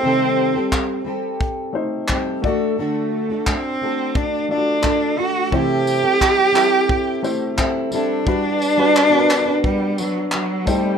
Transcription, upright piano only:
X:1
M:4/4
L:1/16
Q:1/4=87
K:G
V:1 name="Upright piano"
[A,_Ec]4- [A,Ec] z4 z [A,Ec]4 [A,Fd]2- | [A,Fd]4- [A,Fd] z4 z [A,=F^Fd]6 | [A,Ec]6- [A,Ec] z3 [A,Ec]6 | [G,FB]3 [G,FB]2 [B,F_B=B]6- [B,F_B=B] z2 [A,_Ec]2 |]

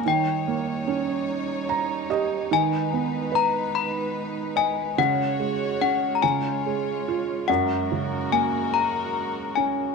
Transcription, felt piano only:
X:1
M:6/8
L:1/8
Q:3/8=48
K:F#
V:1 name="Felt piano"
z4 a d | z6 | z6 | z6 |]
V:2 name="Felt piano"
D, A, C3 =G | D, B, B3 d | C, G, C C, G, E | F,, C, A,3 C |]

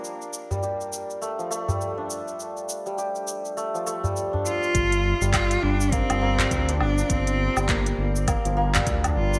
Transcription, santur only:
X:1
M:4/4
L:1/16
Q:"Swing 16ths" 1/4=102
K:Gm
V:1 name="Santur"
z3 G, G4 A, F, A, G, z D z2 | z3 G, G4 A, F, A, G, z D z2 | z3 G, G4 B, F, B, G, z D z2 | z3 G, G4 B, F, B, G, z D z2 |]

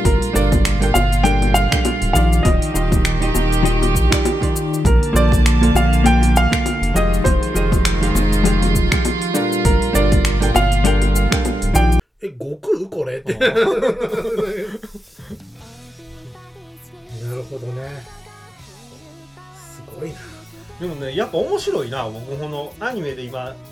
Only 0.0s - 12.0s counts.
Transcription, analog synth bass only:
X:1
M:4/4
L:1/16
Q:"Swing 16ths" 1/4=100
K:Gm
V:1 name="Analog synth bass" clef=bass
G,,, z G,,,4 G,,,4- G,,, z2 D,,, B,,,2 | E,,, z E,,,4 E,,,4 B,,, z4 z | B,,, z B,,,4 B,,,4- B,,, z2 F,,, F,,,2 | F,,, z F,,,4 F,,,4 E,,, z4 z |
G,,, z G,,,4 G,,,4- G,,, z2 D,,, B,,,2 |]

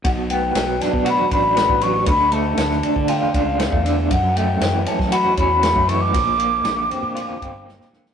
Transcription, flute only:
X:1
M:4/4
L:1/16
Q:1/4=118
K:Bm
V:1 name="Flute"
f2 g4 a2 b2 b4 c'2 | b2 a6 g2 =f4 z2 | f2 g4 a2 b2 b4 c' d'- | d'12 z4 |]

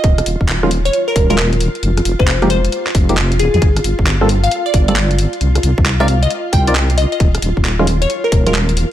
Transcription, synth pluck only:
X:1
M:4/4
L:1/16
Q:"Swing 16ths" 1/4=134
K:Eb
V:1 name="Synth pluck"
z6 z _d2 B2 B z4 | z3 c z2 c z6 z A A | z6 z f2 d2 d z4 | z4 z f z e z2 g z3 e e |
z6 z _d2 B2 B z4 |]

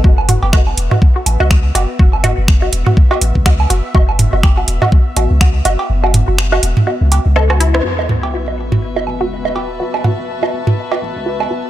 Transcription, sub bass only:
X:1
M:4/4
L:1/16
Q:"Swing 16ths" 1/4=123
K:F#m
V:1 name="Sub bass" clef=bass
F,,,3 F,,,3 E,,, z3 A,,, C,,3 F,,, z | F,,,3 F,,,3 E,,, z3 A,,, C,,3 F,,, z | F,,,3 F,,,3 E,,, z3 A,,, C,,3 F,,, z | F,,,3 F,,,3 E,,, z2 C,,2 C,,4- C,, |
F,,,3 F,,,3 E,,, z3 A,,, C,,3 F,,, z | F,,,3 F,,,3 E,,, z3 A,,, C,,3 F,,, z |]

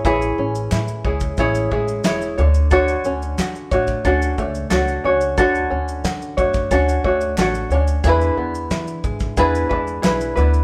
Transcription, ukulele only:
X:1
M:4/4
L:1/8
Q:1/4=90
K:Dlyd
V:1 name="Ukulele"
[EGc]3 [EGc] [EGc] [EGc] [EGc] [DFc] | [DFAc]3 [DFc] [DFAc] [DFc] [DFAc] [DFc] | [DFAc]3 [DFc] [DFAc] [DFc] [DFAc] [DFc] | [DEGB]4 [DEGB] [DEB] [DEGB] [DEB] |]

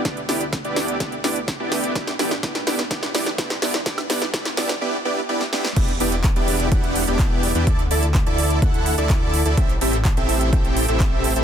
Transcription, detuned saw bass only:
X:1
M:4/4
L:1/16
Q:1/4=126
K:Em
V:1 name="Detuned saw bass" clef=bass
D,,2 D,,3 D,,3 D,,2 D,,3 D,,3 | A,,,2 A,,,2 A,,,2 A,,,2 A,,,2 A,,,2 A,,,2 G,,,2 | G,,,2 G,,,2 G,,,2 G,,,2 z8 | E,,,2 E,,,3 E,,,3 E,,,3 E,,,4 E,, |
D,,2 D,,3 D,,3 D,,3 D,,4 D,, | A,,,2 A,,,3 A,,,3 A,,,3 A,,,4 A,,, |]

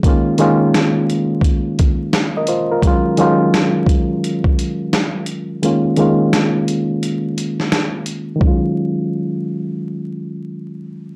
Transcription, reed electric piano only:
X:1
M:4/4
L:1/16
Q:"Swing 16ths" 1/4=86
K:Ebm
V:1 name="Reed electric piano"
z12 z [Be] [F=c] [FB]- | [FB] z12 z3 | z16 | z16 |]
V:2 name="Reed electric piano"
[E,A,B,DF]2 [E,A,B,DF]6 z8 | [E,G,A,DF]2 [E,G,A,DF]6 z8 | [E,A,B,DF]2 [E,A,B,DF]6 z8 | [E,G,A,DF]16 |]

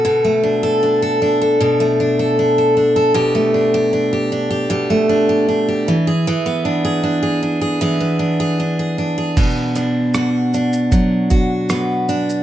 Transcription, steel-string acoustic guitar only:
X:1
M:4/4
L:1/16
Q:1/4=77
K:Bm
V:1 name="Steel-string acoustic guitar"
[B,,A] A, D A D A D A [B,,A] A, D A D A D A | [B,,G] A, D G D G D G [B,,G] A, D G D G E, ^G | [E,^G] B, D G D G D G [E,G] B, D G D G D G | B,,2 D2 F2 D2 F,2 F2 B,2 D2 |]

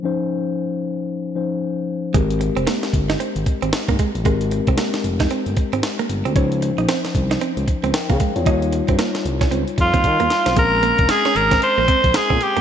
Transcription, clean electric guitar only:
X:1
M:4/4
L:1/16
Q:"Swing 16ths" 1/4=114
K:Ab
V:1 name="Clean electric guitar"
z16 | A, z2 C B, z2 E C z2 C z B, A, z | A, z2 C B, z2 E C z2 C z B, z C | D z2 E C z2 E C z2 C z B, A, z |
E z2 C B, z2 D C z2 C z B, z C | A, z B, z2 D z C z B, C z2 C z B, |]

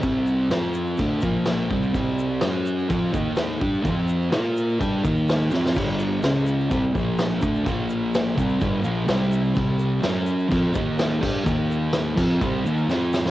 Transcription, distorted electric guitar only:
X:1
M:4/4
L:1/8
Q:1/4=126
K:Clyd
V:1 name="Distorted electric guitar"
[C,G,C]2 [=F,C=F]2 [D,A,D] [_B,,F,_B,]2 [C,G,C] | [C,G,C]2 [F,^CF]2 [=F,=C=F] [_E,_B,_E]2 [G,DG] | [=F,C=F]2 [_B,F_B]2 [G,DG] [_E,B,_E]2 [F,CF] | [G,,D,G,]2 [^C,^G,^C]2 [=C,=G,=C] [_B,,=F,_B,]2 [D,A,D] |
[_B,,=F,_B,]3 [C,G,C] [G,,D,G,] [B,,F,B,] [C,G,C]2 | [C,G,C]2 [F,^CF]2 [=F,=C=F] [_E,_B,_E]2 [G,DG] | [_E,_B,_E]3 [=F,C=F] [C,G,C] [E,B,E] [F,CF]2 |]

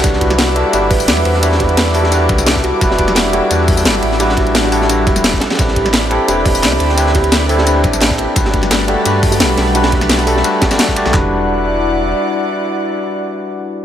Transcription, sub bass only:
X:1
M:4/4
L:1/16
Q:1/4=173
K:Em
V:1 name="Sub bass" clef=bass
C,,6- C,, z G,,,4 E,,2 E,,2- | E,,8- E,,2 C,,4- C,, z | E,,,6- E,,, z E,,4 G,,,2 A,,,2- | A,,,8- A,,,2 E,,,4 z2 |
A,,,6- A,,, z E,,,4 C,,2 D,,2- | D,,8- D,,2 A,,,4- A,,, z | G,,,6- G,,, z G,,4 B,,,2 B,,,2- | B,,,8 z6 z B,,, |
E,,,12 z4 | z16 |]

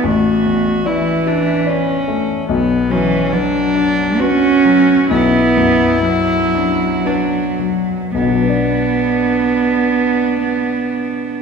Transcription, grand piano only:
X:1
M:3/4
L:1/8
Q:1/4=66
K:Bm
V:1 name="Grand piano"
[A,,,A,] E,, d E d A, | B,,, F, B D B F, | B,,, F,, B D B F, | [B,,,B,,F,DBd]6 |]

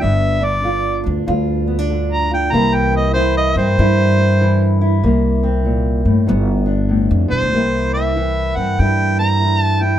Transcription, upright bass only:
X:1
M:4/4
L:1/16
Q:"Swing" 1/4=96
K:Cmix
V:1 name="Upright bass" clef=bass
G,,,6 D,,2 D,,8 | C,,6 G,,2 G,,8 | C,,6 G,,2 G,,,4- G,,, F,, E,, D,, | C,,6 G,,2 G,,8 |]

